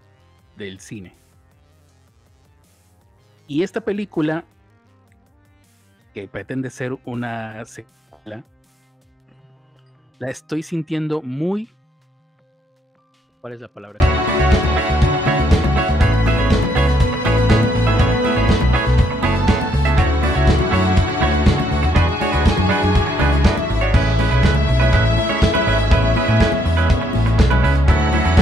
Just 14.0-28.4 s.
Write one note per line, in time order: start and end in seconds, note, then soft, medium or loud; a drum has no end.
14.00 14.12 D2 loud
14.00 15.97 D3 medium
14.00 14.21 A3 medium
14.00 19.94 C#4 medium
14.00 15.97 E4 medium
14.00 14.14 E4 medium
14.00 15.97 F#4 medium
14.00 14.14 F#4 medium
14.00 14.13 C#5 medium
14.00 15.97 F#5 medium
14.00 kick loud
14.00 closed hi-hat medium
14.00 muted conga soft
14.14 muted clean electric guitar stroke soft
14.27 14.40 A3 medium
14.27 14.39 E4 medium
14.27 14.39 F#4 medium
14.27 14.39 D5 medium
14.27 open hi-hat medium
14.27 high conga loud
14.39 14.49 C#2 medium
14.39 14.55 A3 soft
14.39 14.55 E4 soft
14.39 14.55 F#4 medium
14.39 14.54 C#5 medium
14.39 closed hi-hat soft
14.51 kick loud
14.51 snare medium
14.51 closed hi-hat soft
14.51 muted conga soft
14.63 14.75 D2 medium
14.63 muted clean electric guitar stroke soft
14.63 muted conga soft
14.63 high conga medium
14.63 low conga medium
14.76 14.96 A3 medium
14.76 14.90 E4 medium
14.76 14.89 F#4 medium
14.76 14.88 C#5 medium
14.76 open hi-hat medium
14.89 15.00 D2 medium
14.89 muted clean electric guitar stroke soft
14.89 closed hi-hat soft
15.02 15.12 D3 loud
15.02 muted clean electric guitar stroke soft
15.02 kick loud
15.02 closed hi-hat medium
15.14 muted clean electric guitar stroke soft
15.14 muted conga soft
15.26 15.37 D3 medium
15.26 15.46 A3 medium
15.26 15.39 E4 medium
15.26 15.38 F#4 medium
15.26 15.38 C#5 medium
15.26 open hi-hat medium
15.26 high conga medium
15.39 15.49 D2 medium
15.39 muted clean electric guitar stroke soft
15.39 closed hi-hat soft
15.39 high conga medium
15.51 15.62 E2 medium
15.51 muted clean electric guitar stroke soft
15.51 kick loud
15.51 snare loud
15.51 closed hi-hat medium
15.64 15.74 C#2 medium
15.64 muted clean electric guitar stroke soft
15.64 muted conga soft
15.64 high conga medium
15.64 low conga medium
15.76 15.95 A3 medium
15.76 15.89 E4 medium
15.76 15.88 F#4 medium
15.76 15.88 C#5 medium
15.76 open hi-hat medium
15.76 high conga soft
15.88 15.99 D2 medium
15.88 muted clean electric guitar stroke soft
15.88 closed hi-hat soft
16.00 16.31 A1 loud
16.00 19.93 A3 medium
16.00 19.93 B3 medium
16.00 16.20 B3 medium
16.00 16.14 E4 medium
16.00 16.13 G#4 medium
16.00 19.19 B4 medium
16.00 16.12 C#5 medium
16.00 19.19 B5 medium
16.00 kick loud
16.00 closed hi-hat medium
16.00 muted conga soft
16.13 muted clean electric guitar stroke soft
16.13 muted conga soft
16.26 16.39 B3 medium
16.26 16.39 E4 medium
16.26 16.38 G#4 medium
16.26 16.38 E5 medium
16.26 open hi-hat medium
16.26 high conga medium
16.38 16.59 G#1 medium
16.38 16.54 B3 soft
16.38 16.54 E4 medium
16.38 16.54 G#4 medium
16.38 16.53 C#5 medium
16.38 closed hi-hat soft
16.50 kick loud
16.50 snare medium
16.50 closed hi-hat medium
16.50 muted conga soft
16.63 muted clean electric guitar stroke soft
16.63 muted conga soft
16.63 high conga medium
16.63 low conga medium
16.75 16.96 C#2 medium
16.75 16.95 B3 medium
16.75 16.88 E4 medium
16.75 16.87 G#4 medium
16.75 16.86 C#5 medium
16.75 open hi-hat medium
16.88 muted clean electric guitar stroke soft
16.88 snare soft
16.88 closed hi-hat soft
17.00 muted clean electric guitar stroke soft
17.00 kick loud
17.00 closed hi-hat medium
17.00 muted conga soft
17.13 muted clean electric guitar stroke soft
17.25 17.46 A1 medium
17.25 17.44 B3 medium
17.25 17.37 E4 medium
17.25 17.37 G#4 medium
17.25 17.36 C#5 medium
17.25 open hi-hat medium
17.25 high conga medium
17.37 muted clean electric guitar stroke soft
17.37 closed hi-hat soft
17.37 high conga medium
17.49 17.60 A2 loud
17.49 17.69 B3 medium
17.49 17.62 E4 medium
17.49 17.62 G#4 medium
17.49 17.61 C#5 medium
17.49 kick loud
17.49 snare loud
17.49 closed hi-hat medium
17.49 muted conga soft
17.62 muted clean electric guitar stroke soft
17.62 high conga medium
17.62 low conga medium
17.75 17.85 A1 medium
17.75 muted clean electric guitar stroke soft
17.75 open hi-hat medium
17.87 17.97 G#1 medium
17.87 17.98 B3 soft
17.87 17.99 E4 soft
17.87 17.99 G#4 soft
17.87 18.00 E5 medium
17.87 closed hi-hat soft
17.99 18.10 A1 loud
17.99 18.18 B3 medium
17.99 18.12 E4 medium
17.99 18.12 G#4 medium
17.99 18.11 C#5 medium
17.99 kick loud
17.99 closed hi-hat medium
17.99 muted conga soft
18.12 muted clean electric guitar stroke medium
18.12 muted conga soft
18.24 18.37 B3 medium
18.24 18.36 E4 medium
18.24 18.36 G#4 medium
18.24 18.36 E5 medium
18.24 open hi-hat medium
18.24 high conga medium
18.36 18.47 G#1 medium
18.36 18.52 B3 soft
18.36 18.52 E4 medium
18.36 18.52 G#4 medium
18.36 18.52 C#5 medium
18.36 closed hi-hat soft
18.48 kick loud
18.48 snare medium
18.48 closed hi-hat medium
18.48 muted conga soft
18.61 18.72 B1 medium
18.61 muted clean electric guitar stroke soft
18.61 high conga medium
18.61 low conga medium
18.73 18.93 B3 medium
18.73 18.86 E4 medium
18.73 18.85 G#4 medium
18.73 18.85 C#5 medium
18.73 open hi-hat medium
18.86 18.96 B1 medium
18.86 muted clean electric guitar stroke soft
18.86 snare soft
18.86 closed hi-hat soft
18.98 muted clean electric guitar stroke soft
18.98 kick loud
18.98 closed hi-hat medium
18.98 muted conga soft
19.11 muted clean electric guitar stroke soft
19.23 19.44 F#1 medium
19.23 19.42 B3 medium
19.23 19.36 E4 medium
19.23 19.35 G#4 medium
19.23 19.96 A4 medium
19.23 19.35 C#5 medium
19.23 19.96 A5 medium
19.23 open hi-hat medium
19.23 high conga medium
19.36 muted clean electric guitar stroke soft
19.36 closed hi-hat soft
19.36 high conga medium
19.47 19.67 B3 medium
19.47 19.60 E4 medium
19.47 19.60 G#4 medium
19.47 19.59 C#5 medium
19.47 kick loud
19.47 snare loud
19.47 closed hi-hat medium
19.60 muted clean electric guitar stroke soft
19.60 high conga medium
19.60 low conga medium
19.72 19.98 C#2 medium
19.72 muted clean electric guitar stroke soft
19.72 open hi-hat medium
19.85 19.96 B3 soft
19.85 19.96 E4 soft
19.85 19.98 G#4 medium
19.85 19.98 E5 medium
19.85 closed hi-hat medium
19.97 20.28 D2 loud
19.97 21.94 D3 medium
19.97 20.16 A3 medium
19.97 21.94 C#4 medium
19.97 20.10 E4 medium
19.97 21.94 E4 medium
19.97 21.92 F#4 medium
19.97 23.90 F#4 medium
19.97 20.09 F#4 medium
19.97 20.09 C#5 medium
19.97 21.92 F#5 medium
19.97 kick loud
19.97 closed hi-hat medium
19.97 muted conga soft
20.10 muted clean electric guitar stroke soft
20.22 20.35 A3 medium
20.22 20.35 E4 medium
20.22 20.34 F#4 medium
20.22 20.34 D5 medium
20.22 open hi-hat medium
20.22 high conga medium
20.35 20.56 C#2 medium
20.35 20.51 A3 medium
20.35 20.51 E4 medium
20.35 20.50 F#4 medium
20.35 20.50 C#5 medium
20.35 closed hi-hat soft
20.47 kick loud
20.47 snare loud
20.47 closed hi-hat medium
20.47 muted conga soft
20.59 muted clean electric guitar stroke soft
20.59 muted conga soft
20.59 high conga medium
20.59 low conga medium
20.71 20.93 F#2 medium
20.71 20.91 A3 medium
20.71 20.84 E4 medium
20.71 20.84 F#4 loud
20.71 20.83 C#5 medium
20.71 open hi-hat medium
20.84 muted clean electric guitar stroke soft
20.84 closed hi-hat soft
20.96 muted clean electric guitar stroke soft
20.96 kick loud
20.96 closed hi-hat medium
21.08 muted clean electric guitar stroke soft
21.08 muted conga soft
21.21 21.42 D2 medium
21.21 21.41 A3 medium
21.21 21.33 E4 medium
21.21 21.33 F#4 medium
21.21 21.32 C#5 medium
21.21 open hi-hat medium
21.21 high conga medium
21.33 muted clean electric guitar stroke soft
21.33 closed hi-hat soft
21.33 high conga medium
21.46 21.57 D3 loud
21.46 muted clean electric guitar stroke soft
21.46 kick loud
21.46 snare loud
21.46 closed hi-hat medium
21.46 muted conga soft
21.58 muted clean electric guitar stroke soft
21.58 muted conga soft
21.58 high conga medium
21.58 low conga medium
21.71 21.81 D2 medium
21.71 open hi-hat medium
21.83 21.94 D#2 medium
21.83 muted clean electric guitar stroke soft
21.83 closed hi-hat soft
21.95 22.06 E2 loud
21.95 23.92 E3 medium
21.95 22.15 G#3 medium
21.95 23.92 D4 medium
21.95 22.08 D4 medium
21.95 22.07 F#4 medium
21.95 23.92 G#4 medium
21.95 23.41 G#4 medium
21.95 22.07 B4 loud
21.95 23.41 G#5 medium
21.95 kick loud
21.95 closed hi-hat medium
21.95 muted conga soft
22.08 muted clean electric guitar stroke soft
22.08 muted conga soft
22.20 22.33 G#3 medium
22.20 22.32 D4 medium
22.20 22.32 F#4 medium
22.20 22.32 C#5 medium
22.20 open hi-hat medium
22.20 high conga loud
22.32 22.44 D2 medium
22.32 22.49 G#3 medium
22.32 22.48 D4 medium
22.32 22.48 F#4 medium
22.32 22.48 B4 medium
22.32 closed hi-hat soft
22.45 kick loud
22.45 snare loud
22.45 closed hi-hat medium
22.45 muted conga soft
22.57 22.68 F#2 medium
22.57 muted clean electric guitar stroke soft
22.57 high conga medium
22.57 low conga medium
22.69 22.89 G#3 medium
22.69 22.82 D4 medium
22.69 22.82 F#4 medium
22.69 22.81 B4 medium
22.69 open hi-hat medium
22.83 22.93 F#2 medium
22.83 muted clean electric guitar stroke soft
22.83 closed hi-hat soft
22.95 muted clean electric guitar stroke soft
22.95 kick loud
22.95 closed hi-hat medium
22.95 muted conga soft
23.07 muted clean electric guitar stroke soft
23.19 23.40 C#2 medium
23.19 23.39 G#3 medium
23.19 23.32 D4 medium
23.19 23.31 F#4 medium
23.19 23.31 B4 medium
23.19 open hi-hat medium
23.19 high conga medium
23.32 muted clean electric guitar stroke soft
23.32 closed hi-hat soft
23.32 high conga medium
23.44 23.63 G#3 medium
23.44 23.57 D4 medium
23.44 23.93 E4 medium
23.44 23.56 F#4 medium
23.44 23.56 B4 medium
23.44 23.93 E5 medium
23.44 kick loud
23.44 snare loud
23.44 closed hi-hat medium
23.57 muted clean electric guitar stroke soft
23.57 muted conga soft
23.57 high conga medium
23.57 low conga medium
23.69 23.90 G#1 medium
23.69 muted clean electric guitar stroke soft
23.69 open hi-hat medium
23.81 23.92 G#3 soft
23.81 23.94 D4 medium
23.81 23.95 F#4 soft
23.81 23.95 C#5 medium
23.81 closed hi-hat soft
23.94 24.24 A1 loud
23.94 24.13 G#3 medium
23.94 27.84 G#3 medium
23.94 25.89 A3 medium
23.94 28.42 C#4 medium
23.94 24.13 C#4 medium
23.94 27.60 E4 medium
23.94 24.14 E4 medium
23.94 24.14 B4 medium
23.94 27.60 E5 loud
23.94 kick loud
23.94 crash medium
24.19 24.32 G#3 medium
24.19 24.31 C#4 medium
24.19 24.31 E4 medium
24.19 24.30 B4 medium
24.19 open hi-hat medium
24.19 high conga medium
24.31 24.41 B1 medium
24.31 24.42 G#3 medium
24.31 24.42 C#4 medium
24.31 24.43 E4 medium
24.31 24.44 B4 medium
24.31 closed hi-hat soft
24.43 24.63 C#2 medium
24.43 24.62 G#3 medium
24.43 24.56 C#4 medium
24.43 24.55 E4 medium
24.43 24.54 B4 medium
24.43 kick loud
24.43 snare loud
24.43 closed hi-hat medium
24.55 muted clean electric guitar stroke soft
24.55 high conga medium
24.55 low conga medium
24.68 24.88 B1 medium
24.68 muted clean electric guitar stroke soft
24.68 open hi-hat medium
24.80 24.91 G#3 soft
24.80 24.92 C#4 medium
24.80 24.93 E4 medium
24.80 24.93 B4 medium
24.80 closed hi-hat soft
24.92 25.13 A1 loud
24.92 25.12 G#3 medium
24.92 25.05 C#4 medium
24.92 25.05 E4 medium
24.92 25.04 B4 loud
24.92 kick loud
24.92 closed hi-hat medium
24.92 muted conga soft
25.05 muted clean electric guitar stroke soft
25.17 muted clean electric guitar stroke soft
25.17 open hi-hat medium
25.17 high conga medium
25.29 25.41 G#3 soft
25.29 25.41 C#4 medium
25.29 25.42 E4 medium
25.29 25.43 C#5 soft
25.29 closed hi-hat soft
25.29 high conga medium
25.42 muted clean electric guitar stroke soft
25.42 kick loud
25.42 snare loud
25.42 closed hi-hat medium
25.42 muted conga soft
25.54 25.65 G#3 soft
25.54 25.66 C#4 medium
25.54 25.66 E4 medium
25.54 25.67 B4 medium
25.54 muted conga soft
25.54 high conga medium
25.54 low conga medium
25.66 25.87 G#1 medium
25.66 25.86 G#3 medium
25.66 25.78 C#4 medium
25.66 25.78 E4 medium
25.66 25.77 B4 medium
25.66 open hi-hat medium
25.79 muted clean electric guitar stroke soft
25.79 closed hi-hat soft
25.91 26.12 A1 loud
25.91 26.10 G#3 medium
25.91 27.86 B3 medium
25.91 26.10 C#4 medium
25.91 26.11 E4 medium
25.91 26.11 B4 medium
25.91 kick loud
25.91 closed hi-hat medium
25.91 muted conga soft
26.15 26.29 G#3 medium
26.15 26.28 C#4 medium
26.15 26.28 E4 medium
26.15 26.27 B4 medium
26.15 open hi-hat medium
26.15 high conga loud
26.28 26.38 A2 medium
26.28 26.39 G#3 soft
26.28 26.39 C#4 medium
26.28 26.40 E4 medium
26.28 26.40 B4 medium
26.28 closed hi-hat soft
26.40 26.59 G#3 medium
26.40 26.53 C#4 medium
26.40 26.52 E4 medium
26.40 26.51 B4 medium
26.40 kick loud
26.40 snare loud
26.40 closed hi-hat medium
26.52 muted clean electric guitar stroke soft
26.52 muted conga soft
26.52 high conga medium
26.52 low conga medium
26.65 26.85 E2 medium
26.65 muted clean electric guitar stroke soft
26.65 open hi-hat medium
26.77 26.88 G#3 medium
26.77 26.89 C#4 medium
26.77 26.89 E4 medium
26.77 26.89 B4 medium
26.77 closed hi-hat soft
26.89 muted clean electric guitar stroke soft
26.89 kick loud
26.89 closed hi-hat medium
27.01 muted clean electric guitar stroke soft
27.01 muted conga soft
27.13 27.35 A1 medium
27.13 open hi-hat medium
27.13 high conga medium
27.26 muted clean electric guitar stroke soft
27.26 closed hi-hat soft
27.26 high conga medium
27.38 27.59 B1 loud
27.38 muted clean electric guitar stroke soft
27.38 kick loud
27.38 snare loud
27.38 closed hi-hat medium
27.38 muted conga soft
27.50 27.61 G#3 medium
27.50 27.62 C#4 soft
27.50 27.62 E4 medium
27.50 27.63 B4 medium
27.50 high conga medium
27.50 low conga medium
27.62 27.84 C#2 medium
27.62 27.82 G#3 medium
27.62 27.76 C#4 medium
27.62 27.75 E4 medium
27.62 27.74 B4 medium
27.62 open hi-hat medium
27.75 muted clean electric guitar stroke soft
27.75 closed hi-hat soft
27.88 28.18 D2 loud
27.88 28.42 D3 medium
27.88 28.07 F#3 medium
27.88 28.07 C#4 medium
27.88 28.42 E4 medium
27.88 28.08 E4 medium
27.88 28.42 F#4 medium
27.88 28.08 A4 medium
27.88 28.42 F#5 loud
27.88 kick loud
27.88 closed hi-hat medium
27.88 muted conga soft
28.00 muted conga soft
28.12 28.25 F#3 medium
28.12 28.24 C#4 medium
28.12 28.24 E4 medium
28.12 28.23 A4 medium
28.12 open hi-hat medium
28.12 high conga loud
28.24 28.35 E2 medium
28.24 28.36 F#3 medium
28.24 28.36 C#4 medium
28.24 28.37 E4 medium
28.24 28.38 A4 medium
28.24 closed hi-hat soft
28.37 28.42 F#2 loud
28.37 28.42 F#3 medium
28.37 28.42 C#4 loud
28.37 28.42 E4 loud
28.37 kick loud
28.37 snare loud
28.37 closed hi-hat medium